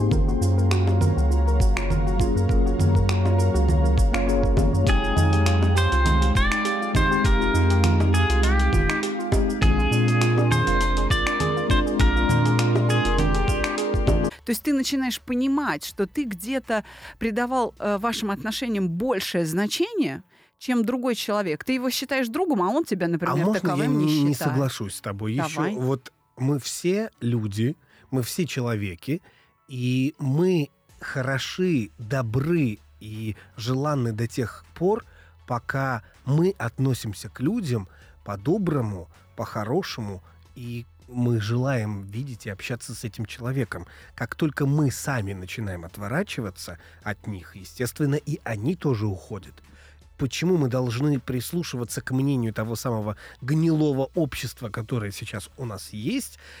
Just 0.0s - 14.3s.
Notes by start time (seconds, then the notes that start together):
Already playing: A#3 C4 D#4 G4
0.00 G#4
0.08 F#1 F#3 A#3 C#4 A#4 C#5 F5 A#5, kick, low conga, cabasa
0.12 F4 G#4
0.28 F#4, cabasa
0.41 F#2 F4, cabasa
0.58 A#4, cabasa
0.71 F#4, finger snap, cabasa
0.87 F4, high bongo, cabasa
1.01 A#4, low conga, cabasa
1.17 C#2 F#4, cabasa
1.30 F4, cabasa
1.47 A#4, cabasa
1.60 F#1 F#4, kick, cabasa
1.76 F#1 F4, finger snap, cabasa
1.90 A#4, low conga, cabasa
2.07 F#4, cabasa
2.18 A#3 C#4 F4 G#4, kick, cabasa
2.35 F#2 A#4, cabasa
2.46 F#1 A#3 C#4, kick
2.50 F4 G#4 A#4, cabasa
2.66 F#4, cabasa
2.79 F#2 F4, low conga, cabasa
2.95 A#4, kick, cabasa
3.09 F#4, finger snap, cabasa
3.25 F4, high bongo, cabasa
3.38 A#4, cabasa
3.54 C#2 F#4, cabasa
3.68 F4, low conga, cabasa
3.84 A#4, cabasa
3.97 F#1 C#5, kick, cabasa
4.12 F#1 A#3 C#4 F4 C#5 F5, finger snap, cabasa
4.26 A#3 C#4 F4 G#4 C#5, cabasa
4.43 A#4, kick, cabasa
4.57 A#4, kick, high bongo, low conga, cabasa
4.73 F#2 C#5, cabasa
4.84 F1 G#3 C4 G4 F5 G5, kick, closed hi-hat, cabasa
4.88 D#4 G#4 G5
5.03 F4, cabasa
5.16 F2 D#4, low conga, cabasa
5.32 G4, closed hi-hat, cabasa
5.46 F4, finger snap, closed hi-hat, cabasa
5.62 D#4, high bongo, cabasa
5.75 G4 C5, cabasa
5.92 C2 F4, closed hi-hat, cabasa
6.05 D#4, closed hi-hat, low conga, cabasa
6.21 G4, closed hi-hat, cabasa
6.35 D#1 F4 D5, kick, cabasa
6.51 D#4, finger snap, closed hi-hat, cabasa
6.65 G4, closed hi-hat, cabasa
6.81 F4, cabasa
6.93 G#3 C4 D#4 G4 C5, kick, low conga, cabasa
7.11 G4, cabasa
7.21 F1 G#3 C4 G4, kick, closed hi-hat
7.26 D#4 G4 A#4, cabasa
7.41 F4, cabasa
7.54 F2 D#4, cabasa
7.70 G4, closed hi-hat, cabasa
7.84 F4, finger snap, closed hi-hat, low conga, cabasa
8.00 D#4, high bongo, cabasa
8.14 G4 G#4, cabasa
8.29 C2 F4, closed hi-hat, cabasa
8.43 D#4 G4, closed hi-hat, cabasa
8.59 G4, closed hi-hat, cabasa
8.73 D#1 F4, kick, low conga, cabasa
8.89 D#4, finger snap, closed hi-hat, cabasa
9.03 G4, closed hi-hat, cabasa
9.19 F4, cabasa
9.31 G#3 C4 D#4 G4, kick, high bongo, cabasa
9.48 G4, cabasa
9.59 A#1 G#3 C4 G#4 A#4 D5 C6, kick, closed hi-hat, low conga
9.63 D4 F4, cabasa
9.78 F4, cabasa
9.91 A#2 D4, cabasa
10.08 G#4, closed hi-hat, cabasa
10.21 F4, finger snap, closed hi-hat, cabasa
10.37 D4, high bongo, cabasa
10.51 G#4 C5, low conga, cabasa
10.67 F1 F4, closed hi-hat, cabasa
10.81 D4, closed hi-hat, cabasa
10.97 G#4, closed hi-hat, cabasa
11.10 G#1 F4 D5, kick, cabasa
11.27 D4, finger snap, closed hi-hat, cabasa
11.40 G#4, closed hi-hat, low conga, cabasa
11.57 F4, cabasa
11.68 G#3 C4 D4 F4 C5, kick, cabasa
11.86 G#4, cabasa
11.96 A#1 G#3 C4 G#4, kick, closed hi-hat
12.00 D4 F4 A#4, cabasa
12.16 F4, cabasa
12.29 A#2 D4, low conga, cabasa
12.45 G#4, closed hi-hat, cabasa
12.59 F4, finger snap, closed hi-hat, cabasa
12.75 D4, high bongo, cabasa
12.89 G#4, cabasa
13.05 F1 F4, closed hi-hat, cabasa
13.18 D4 G4, closed hi-hat, low conga, cabasa
13.35 G#4, closed hi-hat, cabasa
13.48 G#1 F4, kick, cabasa
13.64 D4, finger snap, closed hi-hat, cabasa
13.78 G#4, closed hi-hat, cabasa
13.94 F4, kick, cabasa
14.06 G#3 C4 D4 F4, kick, high bongo, low conga, cabasa
14.24 G#4, cabasa